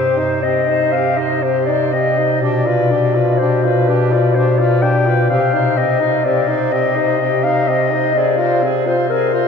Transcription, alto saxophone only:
Already playing: G4
0.19 C5
0.45 G4
0.70 C5
0.95 G4
1.20 C5
1.45 G4
1.71 C5
1.94 G4
2.19 C5
2.43 G4
2.67 B4
2.92 G4
3.17 B4
3.41 G4
3.65 B4
3.89 G4
4.14 B4
4.39 G4
4.61 B4
4.83 G4
5.08 B4
5.31 G4
5.54 C5
5.79 G4
6.02 C5
6.25 G4
6.48 C5
6.73 G4
6.97 C5
7.21 G4
7.45 C5
7.70 G4
7.94 C5
8.16 G#4
8.40 C5
8.64 G#4
8.88 C5
9.13 G#4
9.35 C5

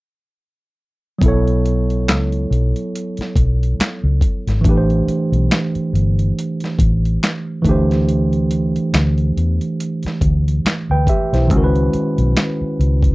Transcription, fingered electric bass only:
1.22 B1
2.09 C#2
2.51 B1
3.18 muted fingered electric bass stroke
3.36 B1
3.79 muted fingered electric bass stroke
4.04 C#2
4.47 G#1
4.65 A1
5.07 muted fingered electric bass stroke
5.32 B1
5.75 muted fingered electric bass stroke
5.93 G1
6.79 A1
7.65 D2
8.94 D2
9.37 E2
10.05 muted fingered electric bass stroke
10.22 D2
10.65 muted fingered electric bass stroke
10.90 D2
11.33 B1
11.51 C#2
11.94 muted fingered electric bass stroke
12.18 B1
12.61 muted fingered electric bass stroke
12.79 C#2

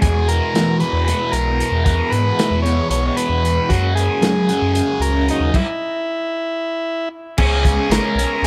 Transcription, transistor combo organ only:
0.02 G#4
0.28 A#4
0.80 B4
1.05 B4
1.32 A#4
1.85 A#4
2.10 B4
2.62 C#5
2.90 C#5
3.07 C#5
3.16 B4
3.69 F#4
3.95 G#4
4.74 G#4
5.01 A#4
5.31 D#4
5.55 E4
7.38 G#4
7.92 A#4

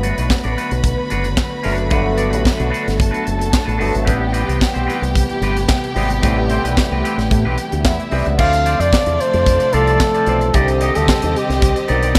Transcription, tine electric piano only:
Already playing: D3 F#3 A3 B3
1.64 D3 F#3 A3 D4
1.91 D3 F#3 A3 B3
3.80 D3 F#3 A3 B3
4.07 C3 E3 G3 B3
5.94 C3 E3 G3 B3
6.22 C3 E3 G3 A3
8.11 C3 E3 G3 B3
8.37 D3 F3 A3 C4
9.72 F3 A3 C4 E4
10.27 E3 F3 A3 C4
10.53 D3 D#3 G3 C4
11.88 D3 D#3 G3 C4

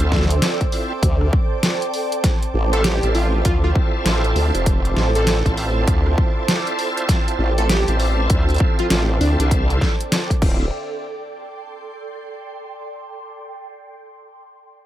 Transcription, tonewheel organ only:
Already playing: C4 E4 F4 A4
0.72 C4 E4 F4 A4
2.73 C4 E4 F4 A4
3.03 C4 E4 F4 A4
5.15 C4 E4 F4 A4
5.46 C4 E4 F4 A4
7.58 C4 E4 F4 A4
7.88 C4 E4 F4 A4
10.42 C4 E4 F4 A4

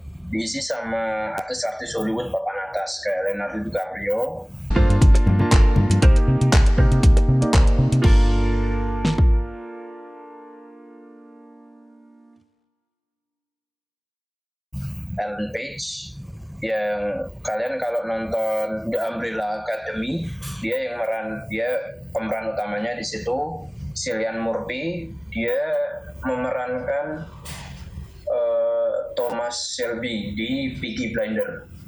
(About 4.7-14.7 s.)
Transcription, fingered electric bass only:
4.76 G2
4.89 G2
5.02 G1
5.26 G2
5.52 G1
5.77 G2
5.90 G2
6.02 C2
6.28 C3
6.41 C3
6.53 C2
6.78 C3
6.91 C3
7.03 C2
7.28 C3
7.42 muted fingered electric bass stroke
7.54 C2
7.78 C3
7.92 C3
8.04 G1

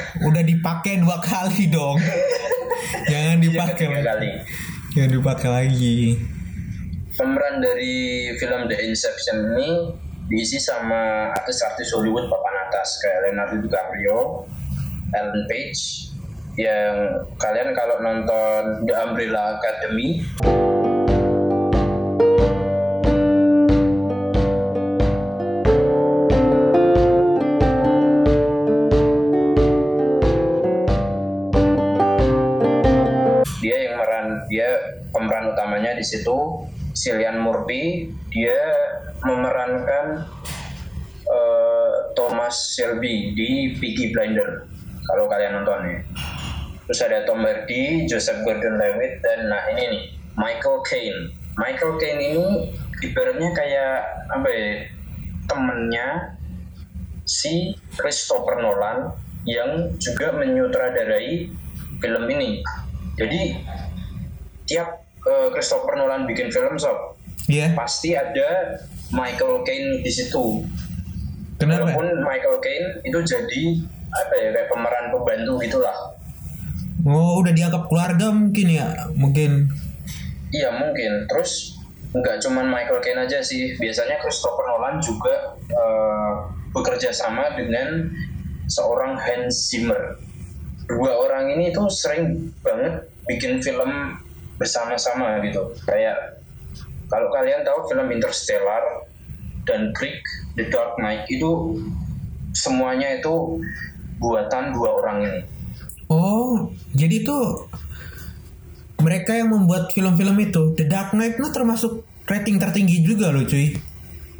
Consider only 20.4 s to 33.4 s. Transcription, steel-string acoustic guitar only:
20.44 G2 D3 B3 F4 G4
20.84 B3
21.09 G2
21.50 G4
21.74 G2
22.20 A#4
22.39 G2 D4
23.05 G2 D4
23.69 G2
24.10 B3
24.36 G2
24.75 B3
25.00 G2
25.40 F4
25.66 D3 F#3 C4 D4 A4
26.31 D3 C4
26.52 D4
26.74 F4
26.95 D3
27.36 C4
27.40 D4
27.60 D3 C4
27.84 D4
28.01 C4
28.25 D3
28.67 A3
28.92 D3
29.33 F#4
29.57 D3
29.99 C4
30.23 E3
30.64 F#3
30.88 G2
31.54 G2 D4
31.77 D4
31.95 B3
32.00 G4
32.20 C3
32.60 A#3 D4
32.84 C3 C4
33.06 C4
33.26 A#3

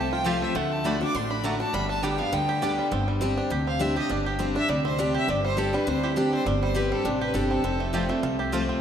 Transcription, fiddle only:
Already playing: A5
0.13 G5
0.27 F5
0.42 E5
0.55 F#5
0.72 A5
0.85 B5
1.02 D6
1.15 C6
1.30 B5
1.44 A#5
1.60 A5
1.73 B5
1.90 A5
2.02 G5
2.18 F5
2.33 G5
3.67 F5
3.81 E5
3.97 D#5
4.11 D5
4.27 G4
4.40 C5
4.56 E5
4.69 D5
4.85 C5
4.99 D5
5.16 E5
5.30 D5
5.43 C5
5.58 A4
5.74 B4
5.88 C5
6.04 E4
6.17 G4
6.33 C5
6.46 D5
6.62 C5
6.76 B4
6.92 A4
7.05 G4
7.20 B4
7.34 A4
7.50 A4

